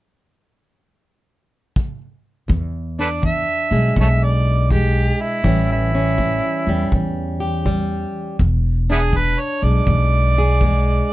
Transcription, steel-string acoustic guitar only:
2.48 3.18 E2 medium
2.99 5.41 D4 medium
3.22 3.91 E2 medium
3.72 4.70 G#3 medium
3.96 4.65 E2 medium
4.71 5.40 E2 medium
4.71 5.42 G#3 medium
5.44 6.13 A2 medium
5.44 8.93 E3 medium
5.44 6.67 G3 medium
5.44 5.94 C#4 medium
5.95 8.37 C#4 soft
6.18 6.87 A2 medium
6.69 7.65 G3 medium
6.92 7.61 A2 medium
7.40 8.36 G4 medium
7.65 8.34 A2 medium
7.65 8.39 G3 medium
8.41 9.09 E2 medium
8.90 11.12 D4 medium
9.14 9.82 E2 medium
9.64 10.61 G#3 medium
9.88 10.56 E2 medium
10.38 11.12 G#4 medium
10.62 11.12 E2 medium
10.62 11.12 G#3 medium

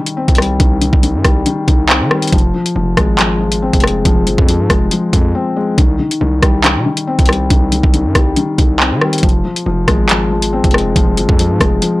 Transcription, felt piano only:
0.00 0.60 D#3 medium
0.00 0.37 G3 medium
0.17 1.25 C4 medium
0.38 1.23 G3 medium
0.60 0.80 D#3 medium
0.82 1.02 D#3 medium
1.03 1.45 D#3 medium
1.25 2.10 G3 medium
1.46 1.66 D#3 loud
1.68 2.33 D#3 medium
1.89 2.33 C4 medium
2.11 2.33 G3 medium
2.33 2.53 F3 medium
2.54 2.74 F3 medium
2.76 3.18 F3 medium
2.97 3.82 G#3 medium
3.19 3.39 F3 loud
3.41 4.04 F3 medium
3.62 4.70 C4 medium
3.84 4.69 G#3 medium
4.05 4.25 F3 loud
4.27 4.47 F3 medium
4.49 4.90 F3 medium
4.70 5.55 G#3 medium
4.92 5.12 F3 medium
5.13 5.78 F3 medium
5.35 5.78 C4 medium
5.56 5.78 G#3 medium
5.78 5.98 D#3 medium
5.99 6.20 D#3 medium
6.21 6.63 D#3 medium
6.43 7.27 G3 medium
6.64 6.84 D#3 medium
6.86 7.49 D#3 medium
7.07 8.15 C4 medium
7.29 8.14 G3 medium
7.51 7.71 D#3 medium
7.72 7.92 D#3 medium
7.94 8.35 D#3 medium
8.15 9.00 G3 medium
8.37 8.57 D#3 loud
8.59 9.23 D#3 medium
8.80 9.23 C4 medium
9.02 9.23 G3 medium
9.23 9.43 F3 medium
9.45 9.65 F3 medium
9.66 10.08 F3 medium
9.88 10.73 G#3 medium
10.10 10.29 F3 loud
10.31 10.95 F3 medium
10.53 11.61 C4 medium
10.74 11.59 G#3 medium
10.96 11.16 F3 loud
11.17 11.38 F3 medium
11.39 11.81 F3 medium
11.61 12.00 G#3 medium
11.82 12.00 F3 medium

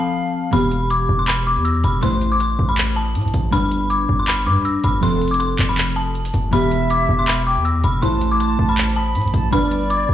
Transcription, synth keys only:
0.00 0.49 F3 medium
0.00 0.50 C4 medium
0.00 0.50 A4 medium
0.51 1.99 E3 medium
0.51 2.00 B3 medium
0.51 2.01 G4 medium
2.01 3.49 A3 medium
2.01 3.50 E4 medium
2.01 3.51 C5 medium
3.51 4.44 G3 medium
3.51 4.45 D4 medium
3.51 4.45 B4 medium
4.46 5.02 G3 medium
4.46 5.03 D4 soft
4.46 5.03 B4 medium
5.01 6.49 F3 medium
5.01 6.50 C4 medium
5.01 6.50 A4 medium
6.51 7.99 E3 medium
6.51 8.00 B3 medium
6.51 8.01 G4 medium
8.01 9.49 A3 medium
8.01 9.50 E4 medium
8.01 9.50 C5 medium
9.51 10.14 G3 medium
9.51 10.14 D4 medium
9.51 10.14 B4 medium

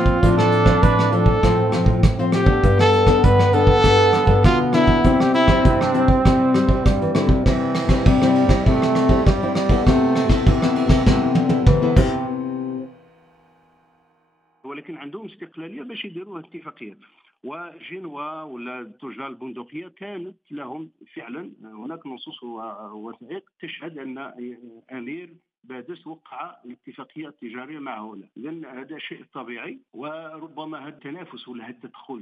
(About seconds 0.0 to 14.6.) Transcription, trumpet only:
0.00 0.37 F4 loud
0.38 0.84 A4 loud
0.82 1.12 B4 loud
1.12 2.02 A4 loud
2.34 2.76 G4 loud
2.80 3.25 A4 loud
3.24 3.55 B4 loud
3.54 4.44 A4 loud
4.45 4.59 F4 loud
4.74 5.22 E4 loud
5.20 5.33 G4 medium
5.34 5.82 E4 loud
5.81 6.10 D4 medium
6.09 7.15 C4 medium

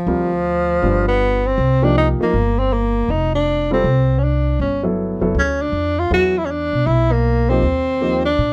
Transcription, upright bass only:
0.07 0.78 D2 medium
0.82 1.54 G1 medium
1.58 2.16 C2 medium
2.20 muted upright bass stroke soft
2.33 3.05 G1 medium
3.09 3.80 F1 medium
3.84 4.56 C2 medium
4.59 5.18 G1 medium
5.21 5.34 F#1 medium
5.35 5.70 D2 medium
5.72 6.08 F2 medium
6.11 6.69 E2 medium
6.73 6.86 B2 medium
6.86 7.58 B1 medium
7.62 8.34 D#2 medium
8.38 8.52 A#2 medium

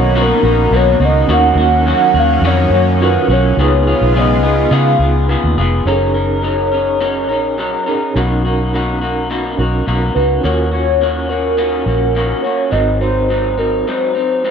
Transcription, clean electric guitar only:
0.00 0.14 A#3 soft
0.00 0.15 D#4 medium
0.00 0.14 F#4 medium
0.15 0.43 B2 medium
0.15 0.44 A#3 medium
0.15 0.44 D#4 medium
0.15 0.42 F#4 loud
0.43 0.72 A#3 soft
0.43 0.73 D#4 medium
0.43 0.72 F#4 medium
0.72 1.01 B2 medium
0.72 1.01 A#3 medium
0.72 1.00 D#4 medium
0.72 0.99 F#4 medium
1.00 1.28 A#3 soft
1.00 1.29 D#4 soft
1.00 1.28 F#4 medium
1.29 1.57 D#3 medium
1.29 1.57 A#3 medium
1.29 1.58 C#4 medium
1.29 1.56 F#4 medium
1.57 1.85 A#3 medium
1.57 1.86 C#4 medium
1.57 1.86 F#4 medium
1.86 2.15 D#3 medium
1.86 2.15 A#3 medium
1.86 2.14 C#4 medium
1.86 2.13 F#4 medium
2.15 2.43 A#3 soft
2.15 2.43 C#4 soft
2.15 2.43 F#4 medium
2.44 2.72 D#3 medium
2.44 2.73 A#3 medium
2.44 2.72 C#4 medium
2.44 2.71 F#4 medium
2.72 3.00 A#3 medium
2.72 3.01 C#4 medium
2.72 3.01 F#4 medium
3.01 3.29 D#3 medium
3.01 3.30 A#3 medium
3.01 3.30 C#4 medium
3.01 3.28 F#4 medium
3.30 3.59 A#3 soft
3.30 3.59 C#4 medium
3.30 3.58 F#4 medium
3.59 3.87 C#3 medium
3.59 3.87 B3 medium
3.59 3.86 F4 medium
3.59 3.86 G#4 medium
3.87 4.15 B3 medium
3.87 4.15 F4 medium
3.87 4.15 G#4 medium
4.14 4.43 C#3 medium
4.14 4.44 B3 medium
4.14 4.43 F4 medium
4.14 4.42 G#4 medium
4.43 4.70 B3 soft
4.43 4.71 F4 medium
4.43 4.71 G#4 medium
4.71 5.00 C#3 medium
4.71 5.00 B3 medium
4.71 5.00 F4 medium
4.71 4.99 G#4 loud
5.00 5.28 B3 soft
5.00 5.29 F4 soft
5.00 5.29 G#4 medium
5.29 5.58 C#3 medium
5.29 5.58 B3 medium
5.29 5.58 F4 medium
5.29 5.57 G#4 medium
5.58 5.87 B3 medium
5.58 5.87 F4 medium
5.58 5.86 G#4 medium
5.86 6.15 F#3 medium
5.86 6.15 C#4 medium
5.86 6.14 D#4 medium
5.86 6.13 A#4 medium
6.14 6.42 C#4 soft
6.14 6.43 D#4 soft
6.14 6.43 A#4 medium
6.42 6.71 F#3 medium
6.42 6.72 C#4 medium
6.42 6.72 D#4 medium
6.42 6.70 A#4 medium
6.72 6.99 C#4 soft
6.72 7.00 D#4 soft
6.72 7.00 A#4 soft
7.00 7.29 F#3 medium
7.00 7.29 C#4 medium
7.00 7.29 D#4 medium
7.00 7.28 A#4 medium
7.29 7.58 C#4 soft
7.29 7.58 D#4 medium
7.29 7.58 A#4 soft
7.58 7.86 F#3 medium
7.58 7.87 C#4 medium
7.58 7.86 D#4 medium
7.58 7.85 A#4 medium
7.86 8.16 C#4 medium
7.86 8.16 D#4 medium
7.86 8.15 A#4 medium
8.16 8.44 B2 medium
8.16 8.44 A#3 medium
8.16 8.44 D#4 medium
8.16 8.43 F#4 medium
8.45 8.73 A#3 medium
8.45 8.73 D#4 soft
8.45 8.73 F#4 medium
8.73 9.01 B2 medium
8.73 9.02 A#3 medium
8.73 9.01 D#4 medium
8.73 9.00 F#4 medium
9.01 9.29 A#3 soft
9.01 9.29 D#4 medium
9.01 9.30 F#4 medium
9.30 9.58 B2 medium
9.30 9.58 A#3 medium
9.30 9.59 D#4 medium
9.30 9.58 F#4 medium
9.59 9.86 A#3 soft
9.59 9.87 D#4 medium
9.59 9.87 F#4 medium
9.87 10.15 B2 medium
9.87 10.16 A#3 medium
9.87 10.15 D#4 medium
9.87 10.14 F#4 medium
10.16 10.43 A#3 soft
10.16 10.44 D#4 soft
10.16 10.44 F#4 soft
10.43 10.72 D#3 medium
10.43 10.72 A#3 medium
10.43 10.72 C#4 medium
10.43 10.70 F#4 medium
10.71 11.00 A#3 soft
10.71 11.01 C#4 soft
10.71 11.00 F#4 soft
11.01 11.29 D#3 soft
11.01 11.30 A#3 medium
11.01 11.29 C#4 medium
11.01 11.28 F#4 medium
11.29 11.57 A#3 soft
11.29 11.57 C#4 soft
11.29 11.58 F#4 soft
11.57 11.86 D#3 medium
11.57 11.87 A#3 medium
11.57 11.87 C#4 medium
11.57 11.85 F#4 medium
11.86 12.15 A#3 soft
11.86 12.16 C#4 soft
11.86 12.15 F#4 soft
12.15 12.44 D#3 medium
12.15 12.44 A#3 medium
12.15 12.44 C#4 medium
12.15 12.43 F#4 medium
12.44 12.72 A#3 soft
12.44 12.72 C#4 soft
12.44 12.72 F#4 medium
12.71 13.00 G#2 medium
12.71 13.01 F#3 medium
12.71 13.01 C4 medium
12.71 13.00 D#4 medium
13.01 13.29 F#3 soft
13.01 13.29 C4 medium
13.01 13.29 D#4 medium
13.29 13.58 G#2 medium
13.29 13.58 F#3 medium
13.29 13.58 C4 medium
13.29 13.56 D#4 medium
13.58 13.86 F#3 soft
13.58 13.87 C4 soft
13.58 13.86 D#4 medium
13.87 14.16 G#2 medium
13.87 14.16 F#3 medium
13.87 14.15 C4 medium
13.87 14.14 D#4 medium
14.15 14.43 F#3 soft
14.15 14.44 C4 soft
14.15 14.44 D#4 soft
14.43 14.50 G#2 medium
14.43 14.50 F#3 medium
14.43 14.50 C4 medium
14.43 14.50 D#4 medium

